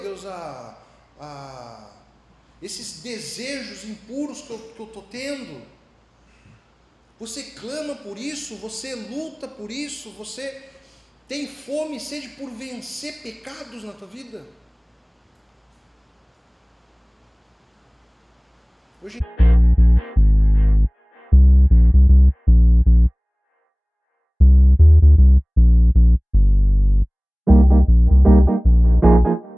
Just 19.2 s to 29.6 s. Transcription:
19.39 19.73 A#1 medium
19.77 19.97 A#1 medium
20.16 20.85 G#1 medium
21.32 21.66 C2 loud
21.70 21.90 A#1 loud
21.93 22.07 C2 medium
22.09 22.29 C2 medium
22.47 22.81 A#1 loud
22.86 23.06 A#1 medium
24.40 24.74 C2 medium
24.79 24.99 D#2 medium
25.02 25.15 D2 medium
25.18 25.37 C2 medium
25.56 25.90 A#1 medium
25.95 26.15 A#1 medium
26.33 27.02 G1 medium
27.47 27.83 C2 loud
27.47 27.60 G3 medium
27.47 27.60 A#3 medium
27.47 27.60 D#4 medium
27.47 27.61 G4 medium
27.70 27.78 G3 soft
27.70 27.78 A#3 soft
27.70 27.78 D#4 medium
27.70 27.77 G4 medium
27.88 28.08 A#1 loud
28.10 28.24 C2 medium
28.25 28.46 C2 medium
28.25 28.37 G3 medium
28.25 28.37 A#3 medium
28.25 28.38 D#4 medium
28.25 28.38 G4 medium
28.47 28.55 G3 soft
28.47 28.55 A#3 soft
28.47 28.54 D#4 soft
28.47 28.54 G4 medium
28.65 28.99 A#1 medium
29.02 29.24 A#1 medium
29.02 29.15 F3 medium
29.02 29.15 A#3 medium
29.02 29.15 D#4 medium
29.02 29.15 G#4 loud
29.25 29.32 F3 medium
29.25 29.32 A#3 soft
29.25 29.32 D#4 soft
29.25 29.32 G#4 medium

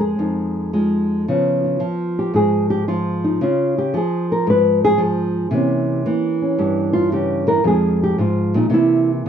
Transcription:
0.00 0.17 F2 medium
0.00 0.73 G#3 medium
0.00 0.71 G#4 medium
0.19 1.26 F2 medium
0.19 1.25 D#4 soft
0.73 1.29 G#3 medium
0.73 1.30 F4 soft
1.28 1.81 C#3 medium
1.28 1.79 F3 soft
1.28 3.40 B3 soft
1.28 1.64 F4 soft
1.64 2.87 F4 soft
1.80 2.87 F3 medium
2.19 2.34 G4 medium
2.34 3.38 G#2 medium
2.34 2.70 G#4 medium
2.70 2.87 G4 medium
2.88 3.39 F3 medium
2.88 3.24 F4 medium
3.24 3.41 D#4 medium
3.41 3.94 C#3 medium
3.41 3.78 F4 medium
3.78 3.94 G4 medium
3.94 4.97 F3 medium
3.94 4.31 G#4 medium
4.32 4.47 A#4 medium
4.47 5.50 G#2 medium
4.47 4.84 B4 loud
4.84 5.00 G#4 loud
4.98 5.49 F3 medium
4.98 5.49 F4 soft
5.51 6.04 C3 medium
5.51 6.05 E3 soft
5.51 6.05 A#3 medium
5.51 6.41 C#4 soft
5.51 6.59 G4 soft
6.06 7.46 E3 medium
6.06 7.63 A#3 soft
6.42 7.63 C#4 soft
6.59 7.63 G2 medium
6.59 6.93 G4 soft
6.93 7.11 F4 loud
7.12 7.48 C#3 medium
7.12 7.47 G4 medium
7.47 7.64 E3 medium
7.47 7.65 A#4 loud
7.64 8.18 F2 medium
7.64 8.69 F3 soft
7.64 8.71 G#3 soft
7.64 8.55 D#4 soft
7.64 8.02 G#4 medium
8.03 8.19 G4 medium
8.18 8.54 G#2 medium
8.18 8.56 F4 medium
8.54 8.69 A#2 medium
8.54 8.73 D#4 medium
8.70 9.25 C3 medium
8.70 9.28 E3 soft
8.70 9.28 A#3 soft
8.74 9.09 E4 loud

